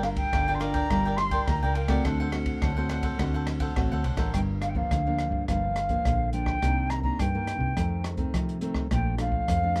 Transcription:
Already playing: G1 G3
0.03 D4 F4 A#4 F5, muted cavaquinho stroke, cross-stick, ride
0.16 G5, kick, ride
0.33 G1 D3 F4 A#4 D5 G5, kick, cross-stick, ride
0.48 D4 F4 A#4 D5 G5
0.55 C6
0.60 F4 A#4 D5 G5 A#5, cross-stick, ride
0.74 A#4 D5 G5, kick, ride
0.90 G1 G3 D4 F4 A#4 D5 G5, kick, cross-stick, ride
1.05 A#4 D5 G5
1.17 C6, muted cavaquinho stroke, cross-stick, ride
1.31 A#4 D5 G5, kick, ride
1.47 D2 D4 F4 A#4 A#5, kick, cross-stick, ride
1.63 C#2 A#4 D5 G5
1.74 F4 A#4 D5 G5, ride
1.88 A3 C4 F#4 A#4 D5 F#5 G5, kick, cross-stick, ride
2.05 D2 D3 D4 A4 C5 F#5, kick, cross-stick, ride
2.20 A4 C5 F#5
2.32 A3 C4 F#4, muted cavaquinho stroke, cross-stick, ride
2.46 kick, ride
2.62 D2 A2 D4 A4 C5 F#5, kick, cross-stick, ride
2.77 A3 C4 F#4 A4 C5 F#5
2.89 D4 A4 C5 F#5, cross-stick, ride
3.02 A4 C5 F#5, kick, ride
3.19 D2 D3 A3 C4 D4 F#4 A4 C5 F#5, kick, cross-stick, ride
3.34 A4 C5 F#5
3.47 muted cavaquinho stroke, cross-stick, ride
3.60 A4 C5 F#5, kick, ride
3.76 A1 A2 A3 C4 F#4, kick, cross-stick, ride
3.92 D2 A4 C5 F#5
4.04 C2 D4 A4 C5 F#5, ride
4.15 A1 D4 F4 A4 A#4 C5 F#5, kick, cross-stick, ride
4.34 G1 G2 G5, kick, cross-stick, closed hi-hat
4.61 F5, cross-stick, closed hi-hat
4.70 G5
4.75 F3 A#3 D4 F5, kick
4.91 D2 D3, kick, cross-stick, closed hi-hat
5.06 F3 A#3 D4
5.19 cross-stick, closed hi-hat
5.30 G2, kick
5.47 G1 G2 F3 A#3 D4 F5, kick, cross-stick, closed hi-hat
5.76 cross-stick, closed hi-hat
5.89 F3 A#3 D4, kick, closed hi-hat
6.05 A#1 D3, kick, cross-stick, closed hi-hat
6.32 F3 A#3 D4 G5, closed hi-hat
6.46 kick, cross-stick
6.62 C2 C3 D#3 A#3 D4, kick, cross-stick, closed hi-hat
6.90 A#5, cross-stick, closed hi-hat
7.03 D#3 A#3 D4 A#5, kick
7.19 G2 G5, kick, cross-stick, closed hi-hat
7.35 D#3 A#3 D4
7.47 cross-stick, closed hi-hat
7.59 C3, kick
7.76 F2 D#3 A3 C4, kick, cross-stick, closed hi-hat
8.04 cross-stick, closed hi-hat
8.17 D#3 A3 C4, kick, closed hi-hat
8.34 C3 F3, kick, cross-stick, closed hi-hat
8.49 closed hi-hat
8.61 D#3 A3 C4, closed hi-hat
8.74 kick, cross-stick
8.91 A#1 A#2 F3 A3 D4 G5, kick, cross-stick, closed hi-hat
9.18 F3 A3 D4 F5, cross-stick, closed hi-hat
9.32 kick
9.48 F2, kick, cross-stick, closed hi-hat
9.63 F3 A3 D4
9.76 cross-stick, closed hi-hat

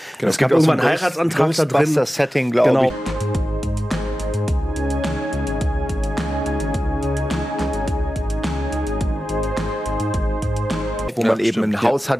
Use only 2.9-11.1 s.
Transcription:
Already playing: D#4 G#4 C5
3.06 G#1, snare, closed hi-hat
3.20 G#2, closed hi-hat
3.35 G#1, kick, closed hi-hat
3.63 G#2, kick, closed hi-hat
3.77 closed hi-hat
3.91 G#1, snare, closed hi-hat
4.20 G#1, closed hi-hat
4.34 G#2, closed hi-hat
4.48 C#2 C#3 C#4 G#5, kick, closed hi-hat
4.76 C#2, closed hi-hat
4.90 closed hi-hat
5.04 C#2, snare, closed hi-hat
5.33 C#2, closed hi-hat
5.47 G#1, closed hi-hat
5.61 C#2, kick, closed hi-hat
5.89 G#1, kick, closed hi-hat
6.04 closed hi-hat
6.18 C#2, snare, closed hi-hat
6.46 C#2, closed hi-hat
6.60 G#1, closed hi-hat
6.74 C#2, kick, closed hi-hat
7.03 C#2, closed hi-hat
7.17 closed hi-hat
7.31 C#2, snare, closed hi-hat
7.59 C#2, snare, closed hi-hat
7.73 G#1, closed hi-hat
7.88 C#2, kick, closed hi-hat
8.16 G#1, kick, closed hi-hat
8.30 closed hi-hat
8.44 C#2, snare, closed hi-hat
8.72 C#2, closed hi-hat
8.87 G#1, closed hi-hat
9.01 G#1 C5, kick, closed hi-hat
9.29 G#1, closed hi-hat
9.43 closed hi-hat
9.57 G#1, snare, closed hi-hat
9.86 G#1, closed hi-hat
10.00 G#2, closed hi-hat
10.14 G#1, kick, closed hi-hat
10.42 G#2, kick, closed hi-hat
10.56 closed hi-hat
10.71 G#1, snare, closed hi-hat
10.99 G#1, closed hi-hat

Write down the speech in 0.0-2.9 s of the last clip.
es gab so irgendwann einen ein Heiratsantrag da drin. Ghostbuster-Setting, glaube Genau.